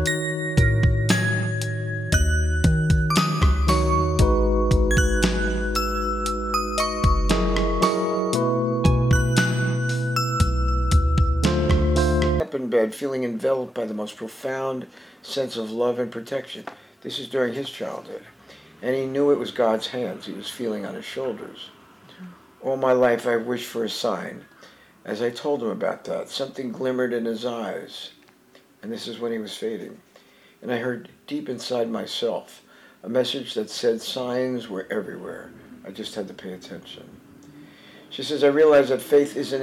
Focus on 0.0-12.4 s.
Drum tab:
HH |x-x-x-x-x-xxx-o-|x-x-x-x-x-xxx-o-|x-x-x-o-x-x-x-o-|
SD |----o-------oro-|----o-------oro-|----o-------or-r|
BD |--oo----o-oo-o--|o-oo-------o----|--oo----o-oo-o--|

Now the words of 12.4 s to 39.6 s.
up in bed feeling enveloped by the most profound sense of love and protection. This is during his childhood and he knew it was God's hands he was feeling on his shoulders. All my life I've wished for a sign. As I told him about that, something glimmered in his eyes, and this is when he was fading. And I heard deep inside myself a message that said signs were everywhere. I just had to pay attention. She says, I realize that faith isn't